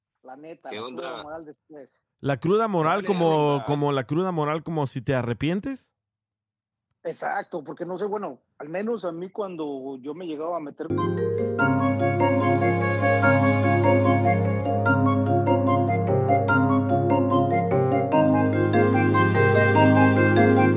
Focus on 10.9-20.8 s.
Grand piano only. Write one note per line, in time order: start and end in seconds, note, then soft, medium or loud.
10.90 11.04 D#3 medium
10.98 11.25 F3 medium
11.39 11.65 A#3 medium
11.59 11.85 C#3 medium
12.00 12.26 C#3 medium
12.20 12.47 C#4 medium
12.41 12.67 C#3 medium
12.61 12.88 F3 medium
13.02 13.28 C#4 medium
13.23 13.49 C#3 medium
13.64 13.90 C#3 medium
13.84 14.10 C#4 loud
14.04 14.31 C#3 medium
14.25 14.51 F3 medium
14.65 14.92 C#4 medium
14.86 15.12 C#3 medium
15.26 15.53 C#3 medium
15.47 15.73 C#4 medium
15.68 15.94 C#3 medium
15.88 16.14 F3 medium
16.08 16.35 C3 medium
16.29 16.55 C#4 medium
16.49 16.75 C#3 loud
16.90 17.16 C#3 medium
17.10 17.36 C#4 medium
17.31 17.57 C#3 medium
17.51 17.77 F3 medium
17.71 17.98 C3 loud
17.91 18.18 C#4 medium
18.12 18.39 D#3 medium
18.53 18.79 D#3 medium
18.73 19.00 A#3 loud
18.94 19.20 D#3 medium
19.14 19.41 F3 medium
19.35 19.61 C3 medium
19.55 19.82 A#3 medium
19.75 20.02 D#3 medium
20.16 20.43 D#3 medium
20.37 20.63 A#3 loud
20.58 20.77 D#3 medium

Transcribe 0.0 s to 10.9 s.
La neta, ¿Qué la onda? cruda moral después. La cruda moral como, como la cruda moral como si te arrepientes. Exacto, porque no sé, bueno, al menos a mí cuando yo me llegaba a meter